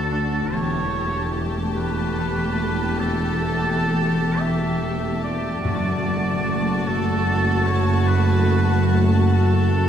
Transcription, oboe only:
0.00 0.54 A4 medium
0.53 1.49 C#5 medium
1.76 3.01 B4 medium
3.00 4.41 A4 medium
4.39 5.23 E5 medium
5.23 6.89 D5 medium
6.88 7.68 A4 medium
7.66 8.08 C#5 medium
8.07 9.04 B4 medium
9.34 9.88 A4 medium

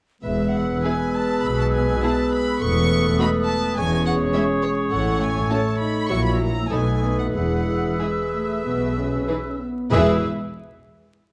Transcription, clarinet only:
0.25 2.63 G#4 soft
2.61 3.77 A4 medium
3.78 4.93 G#4 medium
4.92 6.12 A4 medium
6.10 6.50 F#4 soft
6.72 7.36 A4 soft
7.34 9.61 G#4 soft
9.91 10.18 G#4 medium

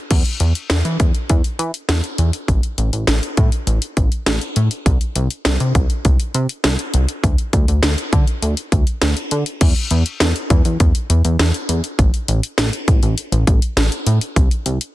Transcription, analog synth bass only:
0.11 0.23 E2 loud
0.40 0.53 E2 loud
0.70 0.83 E2 loud
0.85 0.97 E3 medium
1.00 1.12 E2 medium
1.30 1.42 E2 loud
1.59 1.72 E3 loud
1.89 2.01 E2 medium
2.19 2.31 E2 loud
2.48 2.61 A1 loud
2.78 2.90 A1 loud
2.93 3.05 A1 loud
3.08 3.20 A1 loud
3.38 3.50 A2 loud
3.67 3.79 A1 loud
3.97 4.09 A1 loud
4.27 4.39 A1 loud
4.56 4.69 A2 loud
4.86 4.98 C2 loud
5.16 5.28 C2 loud
5.46 5.58 C2 loud
5.60 5.73 C3 loud
5.75 5.88 C2 loud
6.05 6.17 C2 loud
6.35 6.47 C3 loud
6.64 6.77 C2 loud
6.94 7.06 C2 medium
7.24 7.36 D2 loud
7.53 7.66 D2 loud
7.68 7.81 D2 medium
7.83 7.96 D2 loud
8.13 8.25 D3 loud
8.42 8.55 D2 loud
8.72 8.85 D2 medium
9.02 9.14 D2 loud
9.32 9.44 D3 loud
9.61 9.74 E2 loud
9.91 10.03 E2 loud
10.21 10.33 E2 loud
10.50 10.63 E2 loud
10.65 10.78 E2 loud
10.80 10.93 E2 loud
11.10 11.22 E2 loud
11.25 11.37 E2 loud
11.39 11.52 E2 loud
11.69 11.81 E2 loud
11.99 12.11 A1 loud
12.28 12.41 A1 loud
12.58 12.71 A1 loud
12.88 13.00 A1 loud
13.03 13.15 A1 loud
13.32 13.45 A1 loud
13.47 13.60 A1 loud
13.77 13.89 A1 loud
14.07 14.19 A2 loud
14.36 14.49 C2 loud
14.66 14.78 C2 loud

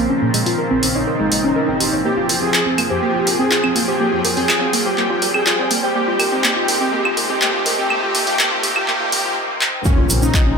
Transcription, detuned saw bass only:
0.22 0.31 A#2 medium
0.34 0.43 A#2 loud
0.46 0.55 A#2 medium
0.71 0.79 A#1 medium
0.83 0.92 A#1 medium
0.95 1.04 A#1 medium
1.20 1.28 G#1 medium
1.32 1.40 G#1 loud
1.44 1.53 G#1 medium
1.68 1.77 G#1 medium
1.80 1.89 G#1 loud
1.93 2.01 G#1 medium
2.17 2.26 F1 medium
2.29 2.38 F1 loud
2.42 2.50 F1 medium
2.66 2.75 F1 medium
2.78 2.87 F1 loud
2.91 2.99 F2 medium
3.15 3.23 F1 medium
3.27 3.36 F1 loud
3.39 3.48 F1 medium
3.64 3.72 F1 medium
3.76 3.84 F1 loud
3.88 3.97 F1 medium
4.12 4.21 F2 medium
4.24 4.33 F2 loud
4.37 4.45 F2 medium
4.61 4.70 F1 medium
4.73 4.82 F1 loud
4.86 4.94 F1 medium
5.10 5.18 D#1 medium
5.22 5.31 D#1 loud
5.34 5.43 D#1 medium
5.59 5.67 D#1 medium
5.71 5.80 D#1 loud
5.83 5.92 D#1 medium
6.08 6.16 C2 medium
6.19 6.28 C2 loud
6.32 6.40 C2 medium
6.56 6.65 C2 loud
6.68 6.77 C2 loud
6.81 6.89 G1 medium
7.05 7.14 C2 medium
7.17 7.26 C2 loud
7.30 7.38 C2 medium
7.54 7.62 C2 medium
7.66 7.75 C2 loud
7.78 7.87 C2 loud
8.03 8.11 G1 medium
8.15 8.23 G1 loud
8.27 8.36 G1 medium
8.51 8.60 C2 medium
8.64 8.72 C2 loud
8.76 8.84 C2 medium
9.00 9.09 C#2 medium
9.12 9.21 C#2 loud
9.25 9.33 C#2 medium
9.98 10.06 A#1 medium
10.10 10.19 A#1 loud
10.22 10.31 A#1 medium
10.47 10.55 A#1 medium

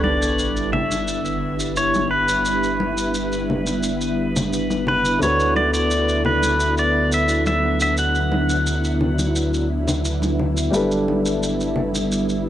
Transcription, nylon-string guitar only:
0.00 5.16 G3 medium
0.00 5.17 D4 medium
0.00 5.18 A4 medium
0.00 5.19 B4 medium
5.19 10.68 D3 medium
5.19 10.69 D4 medium
5.19 5.24 E4 medium
5.23 10.70 F#4 medium
5.23 10.71 B4 medium
10.71 12.49 G3 medium
10.71 12.49 D4 medium
10.71 10.76 E4 medium
10.75 12.49 A4 medium
10.75 12.49 B4 medium

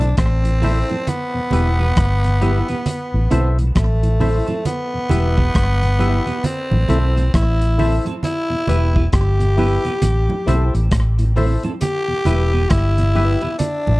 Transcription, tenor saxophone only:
0.00 0.17 D4 loud
0.18 1.10 C4 medium
1.09 3.53 B3 loud
3.77 4.62 A3 medium
4.66 6.47 B3 loud
6.46 7.34 C4 medium
7.34 7.96 E4 loud
8.24 9.09 E4 loud
9.14 10.88 G4 loud
11.82 12.71 G4 loud
12.70 13.58 E4 loud
13.58 14.00 D4 loud

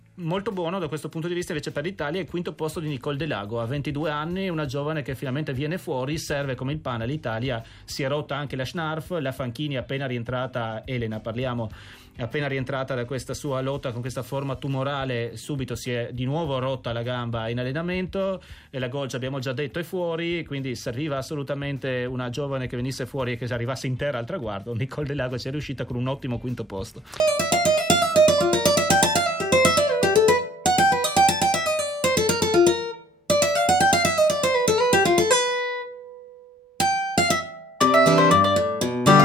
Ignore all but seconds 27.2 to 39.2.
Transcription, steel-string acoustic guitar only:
27.27 27.39 D5 medium
27.39 27.52 E5 medium
27.52 27.65 F5 loud
27.65 27.77 D#5 loud
27.77 27.89 E5 loud
27.90 28.02 F5 loud
28.02 28.15 E5 loud
28.16 28.28 D#5 medium
28.28 28.40 D5 medium
28.40 28.53 F4 medium
28.53 28.65 A#4 medium
28.65 28.77 D5 loud
28.77 28.90 E5 loud
28.90 29.02 G5 loud
29.03 29.15 A5 loud
29.15 29.27 F5 loud
29.27 29.40 E5 loud
29.40 29.52 G4 medium
29.52 29.65 C5 medium
29.65 29.77 E5 loud
29.77 29.91 D5 medium
29.91 30.03 B4 medium
30.03 30.15 G4 medium
30.16 30.28 A4 medium
30.28 30.36 B4 medium
30.66 30.78 F#5 medium
30.78 30.91 G5 loud
30.92 31.04 B4 medium
31.04 31.16 D5 medium
31.16 31.28 G5 loud
31.28 31.41 A5 loud
31.41 31.53 G5 loud
31.54 31.66 E5 loud
31.66 31.79 D#5 medium
31.79 32.04 D5 loud
32.04 32.16 C5 medium
32.17 32.29 A4 loud
32.29 32.41 A#4 loud
32.42 32.54 A4 medium
32.54 32.66 F4 medium
32.66 32.90 A#4 medium
33.30 33.42 D5 medium
33.42 33.55 E5 loud
33.55 33.67 F5 medium
33.69 33.80 F#5 medium
33.80 33.92 G5 loud
33.93 34.04 F5 loud
34.05 34.18 E5 loud
34.18 34.29 D#5 medium
34.30 34.42 D5 medium
34.43 34.55 C5 medium
34.55 34.67 B4 medium
34.68 34.80 A4 loud
34.80 34.92 B4 loud
34.93 35.05 G4 medium
35.05 35.18 F4 medium
35.18 35.31 A4 medium
35.31 35.81 B4 medium
36.80 37.16 G5 loud
37.18 37.30 F5 loud
37.30 37.38 E5 medium
37.81 38.29 C3 medium
38.06 38.30 E3 medium
38.06 38.30 G3 medium
38.06 38.31 D4 medium
38.06 38.31 E4 loud
38.31 38.55 G2 medium
38.56 38.80 A2 medium
38.81 39.25 B2 loud
39.06 39.25 D3 medium
39.06 39.25 G3 loud
39.06 39.25 B3 medium
39.06 39.25 G4 loud

